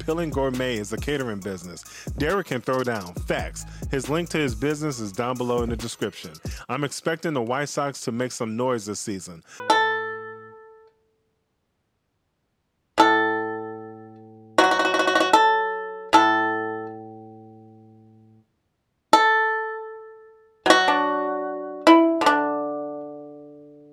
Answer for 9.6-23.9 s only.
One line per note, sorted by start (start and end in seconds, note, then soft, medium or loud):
9.60 10.50 A2 medium
9.70 10.86 A4 medium
12.98 15.34 A2 soft
12.98 14.15 A4 medium
14.58 16.90 F#3 soft
14.58 14.62 F#4 medium
14.64 14.70 F#4 soft
14.71 14.78 F#4 medium
14.79 14.84 F#4 soft
14.85 14.92 F#4 soft
14.94 14.98 F#4 soft
14.99 15.06 F#4 soft
15.07 15.14 F#4 soft
15.15 15.19 F#4 medium
15.20 15.28 F#4 medium
15.33 16.08 A4 medium
16.13 18.39 A2 medium
16.13 16.86 A4 medium
19.13 20.63 A4 loud
20.66 23.00 F#3 medium
20.70 21.81 F#4 medium
20.88 22.21 D4 soft
21.87 22.21 E4 medium
22.21 23.92 D3 soft
22.26 23.92 D4 medium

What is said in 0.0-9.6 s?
Appealing Gourmet. It's a catering business. Darrick can throw down facts. His link to his business is down below in the description. I'm expecting the White Sox to make some noise this season.